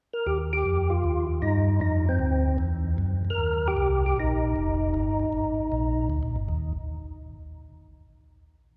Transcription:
0.13 0.27 A#4 medium
0.26 0.64 D#2 medium
0.26 0.38 G4 medium
0.53 0.93 G4 medium
0.65 1.03 F2 medium
0.90 1.27 F4 medium
1.04 1.42 D#2 medium
1.42 1.81 G2 medium
1.42 1.80 D#4 medium
1.80 2.19 F2 medium
1.80 2.06 D#4 medium
2.09 2.57 C4 medium
2.19 2.58 D2 medium
2.58 2.97 E2 medium
2.98 3.23 F#2 medium
3.25 3.31 F#2 soft
3.30 3.68 A#4 loud
3.38 3.76 D#2 medium
3.68 4.05 G4 medium
3.77 4.15 C2 medium
4.06 4.18 G4 medium
4.16 4.54 A#1 medium
4.16 6.08 D#4 medium
4.56 4.93 F1 medium
4.94 5.18 G1 medium
5.19 5.26 G1 soft
5.33 5.70 G#1 medium
5.72 6.09 A#1 medium
6.10 6.23 D2 medium
6.23 6.36 A#1 soft
6.36 6.48 G1 medium
6.48 6.73 D#2 medium

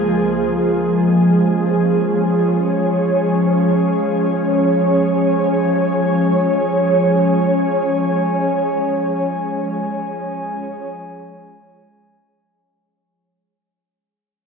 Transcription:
0.00 0.48 C#2 medium
0.00 12.48 F3 medium
0.00 12.46 G#3 medium
0.00 2.19 A#3 medium
0.00 12.47 G#4 medium
0.00 0.47 C5 medium
0.46 12.49 G#5 medium
0.78 12.47 C#4 medium
1.39 12.47 C#5 medium

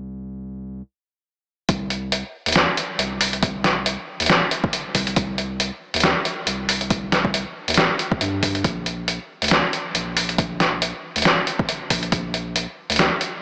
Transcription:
0.00 0.82 C2 medium
1.69 2.23 C2 loud
1.69 kick loud
1.69 closed hi-hat medium
1.90 closed hi-hat medium
2.12 closed hi-hat medium
2.46 2.66 D#2 medium
2.46 closed hi-hat medium
2.48 closed hi-hat medium
2.52 snare loud
2.52 closed hi-hat medium
2.56 closed hi-hat medium
2.77 closed hi-hat medium
2.99 3.97 C2 medium
2.99 closed hi-hat medium
3.21 open hi-hat loud
3.33 closed hi-hat soft
3.43 kick loud
3.43 closed hi-hat medium
3.64 snare medium
3.64 closed hi-hat medium
3.86 closed hi-hat medium
4.20 4.29 D#2 medium
4.20 closed hi-hat medium
4.22 closed hi-hat medium
4.26 snare loud
4.26 closed hi-hat medium
4.30 4.41 A#1 medium
4.30 closed hi-hat medium
4.51 closed hi-hat medium
4.64 kick loud
4.73 closed hi-hat medium
4.95 5.15 C2 loud
4.95 kick medium
4.95 open hi-hat loud
5.07 closed hi-hat soft
5.16 5.71 C2 loud
5.16 kick loud
5.16 closed hi-hat medium
5.38 closed hi-hat medium
5.60 closed hi-hat medium
5.94 6.14 D#2 medium
5.94 closed hi-hat medium
5.96 closed hi-hat medium
6.00 snare loud
6.00 closed hi-hat medium
6.04 closed hi-hat medium
6.25 closed hi-hat medium
6.47 7.45 C2 medium
6.47 closed hi-hat medium
6.69 open hi-hat loud
6.81 closed hi-hat soft
6.90 kick loud
6.90 closed hi-hat medium
7.12 snare medium
7.12 closed hi-hat medium
7.25 kick medium
7.34 closed hi-hat medium
7.68 7.77 D#2 medium
7.68 closed hi-hat soft
7.70 closed hi-hat medium
7.74 7.89 A#1 loud
7.74 snare loud
7.74 closed hi-hat medium
7.77 closed hi-hat medium
7.99 closed hi-hat medium
8.12 kick loud
8.21 8.63 G2 loud
8.21 closed hi-hat medium
8.43 kick medium
8.43 open hi-hat medium
8.55 closed hi-hat soft
8.64 9.19 A#1 loud
8.64 kick loud
8.64 closed hi-hat medium
8.86 closed hi-hat soft
9.08 closed hi-hat medium
9.42 9.62 D2 medium
9.42 closed hi-hat soft
9.44 closed hi-hat medium
9.48 snare loud
9.48 closed hi-hat medium
9.51 closed hi-hat medium
9.73 closed hi-hat medium
9.95 10.93 A#1 medium
9.95 closed hi-hat medium
10.17 open hi-hat medium
10.29 closed hi-hat soft
10.38 kick loud
10.38 closed hi-hat medium
10.60 snare medium
10.60 closed hi-hat medium
10.82 closed hi-hat medium
11.16 11.25 D2 medium
11.16 closed hi-hat soft
11.18 closed hi-hat medium
11.22 snare loud
11.22 closed hi-hat medium
11.25 11.37 G#1 loud
11.25 closed hi-hat medium
11.47 closed hi-hat medium
11.59 kick loud
11.69 closed hi-hat medium
11.90 12.11 A#1 loud
11.90 kick medium
11.90 open hi-hat loud
12.03 closed hi-hat soft
12.12 12.67 A#1 loud
12.12 kick loud
12.12 closed hi-hat medium
12.34 closed hi-hat medium
12.56 closed hi-hat medium
12.90 13.10 D2 medium
12.90 closed hi-hat soft
12.92 closed hi-hat medium
12.96 snare loud
12.96 closed hi-hat medium
12.99 closed hi-hat medium
13.21 closed hi-hat medium

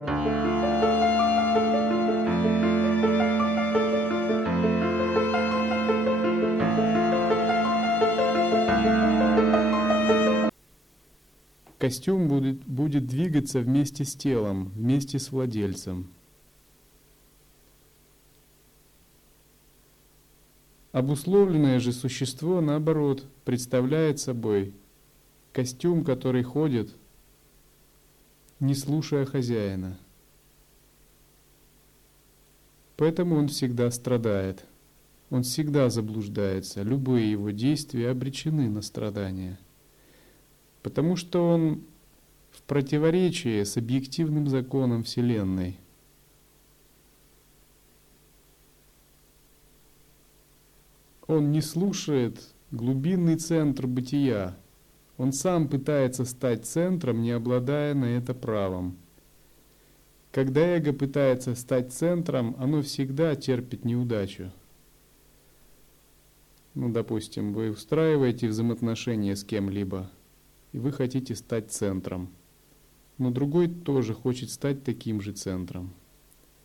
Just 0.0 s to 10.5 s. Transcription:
0.00 0.10 D4 soft
0.00 0.11 A#4 medium
0.00 0.10 D5 medium
0.00 0.10 D6 medium
0.06 2.25 D2 medium
0.06 4.41 A3 medium
0.06 2.25 F5 medium
0.25 0.56 A3 medium
0.44 0.75 F4 medium
0.63 0.94 D5 medium
0.82 1.12 A4 medium
1.01 1.31 F5 medium
1.19 1.49 D6 medium
1.38 1.67 F5 medium
1.55 1.85 A4 medium
1.73 2.03 D5 medium
1.91 2.21 F4 medium
2.08 2.28 A3 medium
2.27 4.40 F2 medium
2.27 4.48 D5 medium
2.44 2.75 A3 medium
2.63 2.93 F4 medium
2.84 3.13 D5 medium
3.03 3.32 A4 medium
3.20 3.49 F5 medium
3.40 3.68 D6 medium
3.57 3.86 F5 medium
3.75 4.03 A4 medium
3.93 4.21 D5 medium
4.11 4.39 F4 medium
4.29 4.46 A3 medium
4.45 6.55 F2 medium
4.45 8.64 A3 medium
4.45 6.58 C5 loud
4.63 4.91 A3 medium
4.82 5.09 F4 medium
5.00 5.28 C5 medium
5.16 5.45 A4 medium
5.34 5.63 F5 medium
5.51 5.81 C6 medium
5.71 5.99 F5 medium
5.89 6.17 A4 medium
6.06 6.34 C5 medium
6.24 6.52 F4 medium
6.42 6.59 A3 medium
6.58 8.65 A1 medium
6.58 9.39 F5 medium
6.77 7.05 A3 medium
6.95 7.23 F4 medium
7.12 7.40 C5 medium
7.30 7.58 A4 medium
7.49 7.76 F5 medium
7.65 7.93 C6 medium
7.83 8.10 F5 medium
8.01 8.28 A4 medium
8.18 8.45 C5 medium
8.35 8.62 F4 medium
8.52 8.69 A3 medium
8.68 10.49 C2 medium
8.68 10.49 A3 medium
8.85 9.13 A3 medium
9.03 9.31 D#4 medium
9.20 9.48 C5 medium
9.37 9.65 A4 medium
9.37 10.49 D#5 loud
9.53 9.82 D#5 medium
9.73 10.01 C6 medium
9.90 10.19 D#5 medium
10.09 10.38 A4 medium
10.27 10.49 C5 medium
10.44 10.49 D#4 medium

